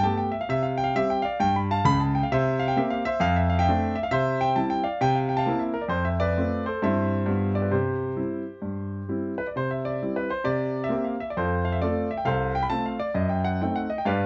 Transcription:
0.03 A3 B3 G4 A5
0.17 G5
0.32 E5
0.41 F5
0.49 C3 E5
0.63 F5
0.78 G5
0.84 F5
0.95 G3 C4 G4 E5
1.10 G5
1.22 D5 F5
1.40 G2 G5
1.56 B5
1.71 F5 A5
1.85 C#2 C#3 B5
2.00 A5
2.15 G5
2.23 F5
2.32 C3 C5 E5
2.60 F5
2.68 G5
2.76 A#3 C4 G4 E5
2.90 F5
3.05 C5 E5
3.20 F2 F5
3.36 E5
3.50 F5
3.59 E5 G5
3.68 A3 C4 D4
3.96 E5
4.03 F5
4.11 C3 C5 E5
4.41 E5 G5
4.56 G3 C4 E4 A5
4.70 G5
4.84 D5 F5
5.01 C3 G5
5.15 F5
5.29 G5
5.37 F5 A5
5.46 A#3 C4 E4
5.59 E5
5.74 A#4
5.81 D5
5.88 F2 C5
6.05 E5
6.20 B4 D5
6.37 A3 C4 F4
6.66 A4 C5
6.82 G2 G3 C4 E4 C5 E5
7.26 G2 G3 B3 F4
7.55 D5
7.62 B4
7.71 C3 G4 C5
8.16 G3 C4 E4
8.62 G2
9.08 G3 C4 E4
9.38 B4
9.47 D5
9.56 C3 C5
9.71 E5
9.85 D5
10.02 G3 C4 E4
10.16 B4
10.30 C5
10.44 C3 D5
10.84 E5
10.89 A#3 C4 G4
11.04 F5
11.20 E5
11.30 D5
11.37 F2 F4 A4 C5
11.65 F5
11.72 E5
11.81 A3 C4 F4 A4 D5
12.11 E5
12.17 G5
12.25 C2 A4 C5 F5
12.55 G5
12.63 B5
12.70 A3 C4 F4 A5
12.86 F5
13.00 D5
13.14 F#2 D#5
13.29 G5
13.45 F#5
13.61 A3 C4 D#4 G5
13.76 F#5
13.90 D#5
13.98 G5
14.05 G2 B4 D5 F5

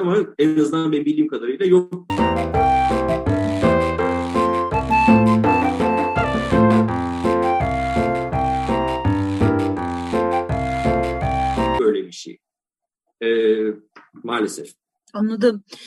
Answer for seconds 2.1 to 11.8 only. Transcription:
2.17 E2 E4 G4 C5 A#5, cowbell, high conga, short guiro
2.36 F5, short guiro
2.53 C2 G5, cowbell, long guiro
2.89 E4 G4 C5, cowbell, high conga, short guiro
3.08 E5, low conga, short guiro
3.26 G2 E5, cowbell, long guiro
3.45 high conga
3.62 E2 E4 G4 C5, cowbell, high conga, low conga, low timbale, short guiro
3.81 short guiro
3.98 F2 C5, cowbell, long guiro
4.34 F4 A4 C5 C6, cowbell, high conga, short guiro
4.53 short guiro
4.71 C2 A5, cowbell, long guiro
4.90 A5, high conga
5.07 A2 F4 A4 C5, cowbell, high conga, low timbale, short guiro
5.26 C6, short guiro
5.44 F2 A5, cowbell, high timbale, long guiro
5.62 G5, high timbale
5.79 F4 A4 C5 A5, cowbell, high conga, low timbale, short guiro
5.97 high timbale, short guiro
6.16 C2 F5, cowbell, low timbale, long guiro
6.24 D5
6.34 high conga, low timbale
6.51 A2 F4 A4 C5, cowbell, high conga, low conga, short guiro
6.61 C5
6.70 low timbale, short guiro
6.88 F2, long guiro
7.24 F4 A4 C5, high conga, short guiro
7.42 G5, short guiro
7.60 C2 F5, long guiro
7.95 C2 F4 A4 C5, high conga, short guiro
8.15 short guiro
8.32 C2 G5, long guiro
8.68 E4 G4 C5 A#5, high conga, short guiro
8.88 short guiro
9.05 G2, long guiro
9.40 G2 E4 G4 A#4, high conga, short guiro
9.59 short guiro
9.77 F2, long guiro
10.12 F4 A4 C5, high conga, short guiro
10.31 G5, short guiro
10.49 C2 F5, long guiro
10.84 C2 F4 A4 C5, high conga, short guiro
11.03 short guiro
11.21 C2 G5, long guiro
11.56 E4 G4 C5 A#5, high conga, short guiro
11.74 short guiro

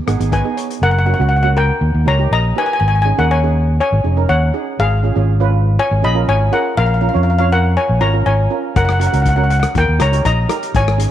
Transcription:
0.07 G#1 B3 D#4 G#4 F#5, cross-stick, closed hi-hat
0.20 G#1 B3 D#4 G#4, closed hi-hat
0.32 B4 D#5 G#5, kick, closed hi-hat
0.44 B3 D#4 G#4
0.57 C#5, closed hi-hat
0.71 closed hi-hat
0.82 F#1 A#4 F#5
0.91 F#5
0.99 F#5
1.06 A#3 C#4 F#4 F#5
1.14 F#5
1.19 C#2 A#3 C#4 F#4 F#5
1.29 F#5
1.36 F#5
1.43 A#3 C#4 F#4 F#5
1.57 A#4 G5
1.81 D#2
1.94 D#2
2.05 C#2 A#3 D#4 G4 C#5 A#5
2.18 A#3 D#4 G4
2.31 A#1 D#5 A#5
2.55 A#3 D#4 G4 B4 G#5
2.66 G#5
2.73 G#5
2.80 G#1 G#5
2.88 G#5
2.95 G#5
3.02 C#4 D#4 G#4 G#5
3.18 D#2 C#4 D#4 G#4 A#4 F#5
3.31 C#5 G#5
3.43 C#4 D#4 G#4
3.80 C#5 G#5
3.92 G#1
4.04 F1 C#4 D#4 G#4
4.17 C#4 D#4 A#4
4.29 D#2 C#5 F#5
4.54 C#4 D#4 G#4
4.79 G#1 G#4 F5
5.03 C#4 F4 G#4
5.16 G#1 C#4 F4 G#4
5.40 C#4 F4 B4
5.79 C#5 G#5
5.91 G#1
6.02 A#1 C#4 F4 G#4 D#5 B5
6.15 C#4 F4 A#4
6.28 G#1 C#5 G#5
6.52 C#4 F4 G#4 A#4 F#5
6.77 A#1 A#4 F5
6.86 F5
6.94 F5
7.01 C#4 F4 A#4 F5
7.09 F5
7.13 F2 C#4 F4 C#5 F5
7.23 F5
7.30 F5
7.39 C#4 F4 C#5 F5
7.52 A#4 F#5
7.77 C#5 G#5
7.89 A#1
8.01 G#1 C#4 F4 A#4 C#5 A#5
8.13 C#4 F4 A#4
8.26 G#1 C#5 G#5
8.50 C#4 F4 A#4
8.76 F#1 A#4 F#5, kick, closed hi-hat
8.85 F#5, cross-stick
8.92 F#5
9.00 C#4 F#4 A#4 F#5, closed hi-hat
9.07 F#5
9.12 C#2 C#4 F#4 A#4 F#5, closed hi-hat
9.22 F#5, kick, closed hi-hat
9.29 F#5
9.36 C#4 F#4 A#4 F#5
9.44 F#5
9.50 F#5, closed hi-hat
9.60 F#5, cross-stick, closed hi-hat
9.75 D#2 A#4 G5, kick, closed hi-hat
9.88 D#2
9.99 C#2 D#4 G4 A#4 C#5 A#5, cross-stick, closed hi-hat
10.12 D#4 G4 C#5, closed hi-hat
10.25 A#1 D#5 A#5, kick, closed hi-hat
10.49 D#4 G4 A#4, cross-stick, closed hi-hat
10.63 closed hi-hat
10.74 G#1 C#5 G#5, kick, closed hi-hat
10.88 cross-stick
10.98 C#4 D#4 G#4, closed hi-hat

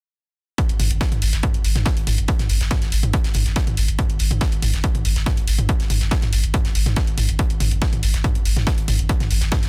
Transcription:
0.58 kick, closed hi-hat
0.69 G#1, closed hi-hat
0.79 G#1, closed hi-hat, mid tom, open hi-hat
0.90 G#1, closed hi-hat
1.01 kick, snare, closed hi-hat
1.12 G#1, closed hi-hat, mid tom
1.22 G#1, closed hi-hat, open hi-hat
1.33 G#1, snare, closed hi-hat
1.43 kick, closed hi-hat, mid tom
1.54 G#1, closed hi-hat
1.65 G#1, closed hi-hat, open hi-hat
1.76 G#1, snare, closed hi-hat, mid tom
1.86 kick, snare, closed hi-hat
1.97 G#1, closed hi-hat
2.07 G#1, closed hi-hat, mid tom, open hi-hat
2.18 G#1, closed hi-hat
2.28 kick, closed hi-hat
2.39 G#1, snare, closed hi-hat, mid tom
2.49 G#1, closed hi-hat, open hi-hat
2.61 G#1, snare, closed hi-hat
2.71 kick, snare, closed hi-hat, mid tom
2.82 G#1, snare, closed hi-hat
2.92 G#1, closed hi-hat, open hi-hat
3.03 G#1, closed hi-hat, mid tom
3.13 kick, closed hi-hat
3.24 G#1, snare, closed hi-hat
3.34 G#1, closed hi-hat, mid tom, open hi-hat
3.46 G#1, snare, closed hi-hat
3.56 kick, snare, closed hi-hat
3.67 G#1, closed hi-hat, mid tom
3.77 G#1, closed hi-hat, open hi-hat
3.88 G#1, closed hi-hat
3.99 kick, closed hi-hat, mid tom
4.09 G#1, closed hi-hat
4.19 G#1, closed hi-hat, open hi-hat
4.31 G#1, closed hi-hat, mid tom
4.41 kick, snare, closed hi-hat
4.52 G#1, closed hi-hat
4.62 G#1, closed hi-hat, mid tom, open hi-hat
4.73 G#1, snare, closed hi-hat
4.84 kick, closed hi-hat
4.95 G#1, closed hi-hat, mid tom
5.05 G#1, closed hi-hat, open hi-hat
5.16 G#1, snare, closed hi-hat
5.26 kick, snare, closed hi-hat, mid tom
5.37 G#1, closed hi-hat
5.47 G#1, closed hi-hat, open hi-hat
5.58 G#1, closed hi-hat, mid tom
5.69 kick, closed hi-hat
5.80 G#1, snare, closed hi-hat
5.90 G#1, closed hi-hat, mid tom, open hi-hat
6.01 G#1, snare, closed hi-hat
6.11 kick, snare, closed hi-hat
6.22 G#1, snare, closed hi-hat, mid tom
6.33 G#1, closed hi-hat, open hi-hat
6.44 G#1, closed hi-hat
6.54 kick, closed hi-hat, mid tom
6.65 G#1, snare, closed hi-hat
6.75 G#1, closed hi-hat, open hi-hat
6.86 G#1, snare, closed hi-hat, mid tom
6.96 kick, snare, closed hi-hat
7.07 G#1, closed hi-hat
7.18 G#1, closed hi-hat, mid tom, open hi-hat
7.29 G#1, closed hi-hat
7.39 kick, closed hi-hat
7.50 G#1, closed hi-hat
7.60 G#1, closed hi-hat, mid tom, open hi-hat
7.71 G#1, closed hi-hat
7.82 kick, snare, closed hi-hat
7.93 G#1, closed hi-hat, mid tom
8.03 G#1, closed hi-hat, open hi-hat
8.14 G#1, snare, closed hi-hat
8.24 kick, closed hi-hat, mid tom
8.35 G#1, closed hi-hat
8.45 G#1, closed hi-hat, open hi-hat
8.57 G#1, snare, closed hi-hat, mid tom
8.67 kick, snare, closed hi-hat
8.78 G#1, closed hi-hat
8.88 G#1, closed hi-hat, mid tom, open hi-hat
8.99 G#1, closed hi-hat
9.09 kick, closed hi-hat
9.20 G#1, snare, closed hi-hat, mid tom
9.31 G#1, closed hi-hat, open hi-hat
9.41 G#1, snare, closed hi-hat
9.52 kick, snare, closed hi-hat, mid tom
9.63 G#1, snare, closed hi-hat

